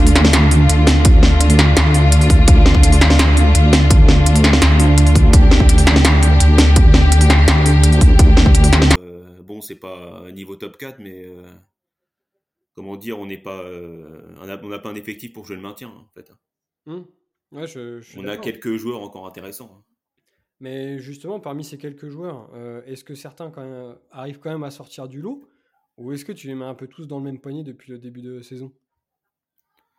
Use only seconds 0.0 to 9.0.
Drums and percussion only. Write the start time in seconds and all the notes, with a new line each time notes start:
0.07 open hi-hat
0.16 snare, closed hi-hat
0.25 snare
0.33 snare, closed hi-hat
0.51 open hi-hat
0.69 closed hi-hat
0.87 snare, open hi-hat
1.05 kick, closed hi-hat
1.23 snare
1.41 closed hi-hat
1.50 open hi-hat
1.59 snare, closed hi-hat
1.77 snare, closed hi-hat
1.94 open hi-hat
2.12 closed hi-hat
2.21 open hi-hat
2.30 kick, open hi-hat
2.48 kick, closed hi-hat
2.66 snare
2.75 kick
2.83 closed hi-hat
2.92 open hi-hat
3.01 snare, closed hi-hat
3.10 snare
3.19 snare, closed hi-hat
3.37 open hi-hat
3.55 closed hi-hat
3.73 snare, open hi-hat
3.90 kick, closed hi-hat
4.08 snare
4.26 closed hi-hat
4.36 open hi-hat
4.44 snare, closed hi-hat
4.53 snare
4.62 snare, closed hi-hat
4.80 open hi-hat
4.98 closed hi-hat
5.07 open hi-hat
5.15 kick, open hi-hat
5.33 kick, closed hi-hat
5.51 snare
5.60 kick
5.69 closed hi-hat
5.78 open hi-hat
5.87 snare, closed hi-hat
5.96 snare
6.05 snare, closed hi-hat
6.23 open hi-hat
6.40 closed hi-hat
6.58 snare, open hi-hat
6.76 kick, closed hi-hat
6.94 snare
7.12 closed hi-hat
7.21 open hi-hat
7.30 snare, closed hi-hat
7.48 snare, closed hi-hat
7.66 open hi-hat
7.84 closed hi-hat
7.92 open hi-hat
8.01 kick, open hi-hat
8.19 kick, closed hi-hat
8.37 snare
8.46 kick
8.55 closed hi-hat
8.64 open hi-hat
8.73 snare, closed hi-hat
8.82 snare
8.91 snare, closed hi-hat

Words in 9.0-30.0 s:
Euh, bon, c'est pas niveau top 4, mais euh, comment dire, on n'est pas. on n'a pas un effectif pour jouer le maintien, en fait. Mmh. on a quelques joueurs encore intéressants. Mais justement, parmi ces quelques joueurs, est-ce que certains quand arrivent quand même à sortir du lot? Ou est-ce que tu les mets un peu tous dans le même panier depuis le début de saison?